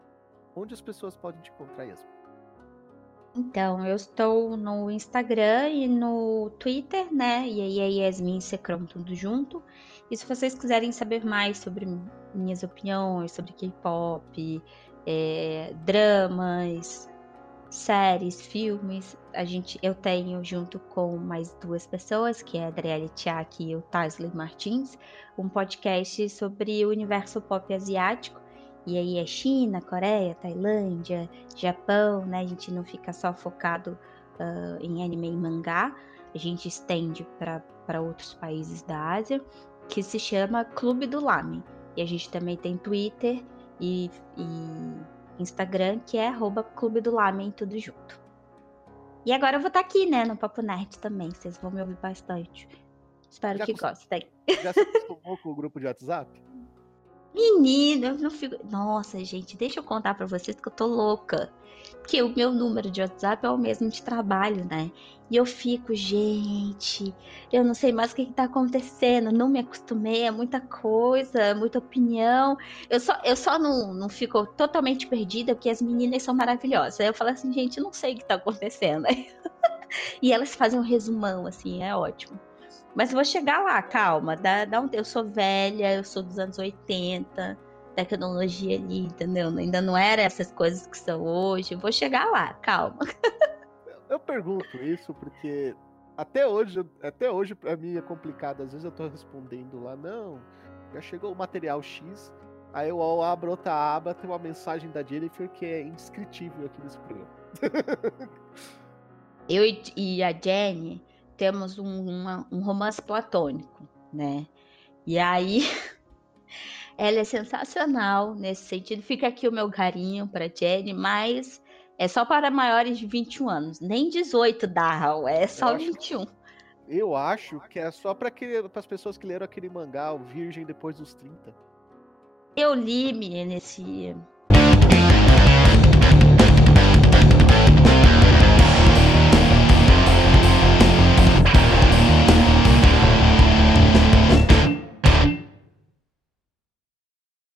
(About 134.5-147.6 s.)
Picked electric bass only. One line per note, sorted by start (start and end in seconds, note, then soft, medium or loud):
134.55 134.72 D2 loud
134.73 134.82 G1 medium
134.82 134.91 G1 medium
134.91 135.08 F2 medium
135.10 135.27 G#1 loud
135.28 135.37 C2 loud
135.38 135.46 G1 loud
135.47 135.64 C#2 loud
135.65 135.74 D1 loud
135.74 135.83 D1 medium
135.84 135.92 D1 medium
135.93 136.01 D1 medium
136.02 136.11 D#1 medium
136.11 136.20 D1 medium
136.21 136.38 D1 medium
136.40 136.48 G#1 medium
136.48 136.57 D1 medium
136.57 136.66 D1 medium
136.67 136.75 D1 medium
136.76 136.93 G1 loud
136.94 137.02 D1 medium
137.03 137.12 D1 medium
137.13 137.21 F1 loud
137.22 137.30 D1 medium
137.31 137.39 D1 medium
137.40 137.48 D1 medium
137.49 137.66 A1 medium
137.67 137.76 D1 medium
137.77 137.85 D1 medium
137.86 138.03 C2 medium
138.04 138.21 D#1 loud
138.22 138.30 G1 loud
138.31 138.40 D1 loud
138.40 138.58 G#1 loud
138.59 138.70 D#1 loud
138.77 138.89 D#1 medium
138.96 139.07 D#1 medium
139.14 139.26 D#2 medium
139.32 139.44 D#1 medium
139.51 139.62 D#1 medium
139.70 139.81 E1 medium
139.88 140.00 F1 medium
140.07 140.18 F1 loud
140.25 140.36 F1 medium
140.43 140.55 F1 medium
140.62 140.73 F1 medium
140.79 140.91 F1 medium
140.99 141.10 F1 medium
141.18 141.29 F1 medium
141.35 141.46 F1 medium
141.54 141.66 D#1 loud
141.72 141.84 D#1 medium
141.90 142.02 D#1 medium
142.09 142.20 D#2 medium
142.28 142.39 D#1 medium
142.47 142.58 D#1 medium
142.65 142.76 C2 medium
142.83 142.95 D1 medium
143.02 143.13 D1 loud
143.20 143.32 D1 medium
143.39 143.50 D1 medium
143.58 143.69 D1 medium
143.75 143.87 D1 medium
143.94 144.05 D1 medium
144.13 144.24 D1 medium
144.30 144.42 D1 medium
144.50 144.60 D1 medium
145.06 145.23 D1 medium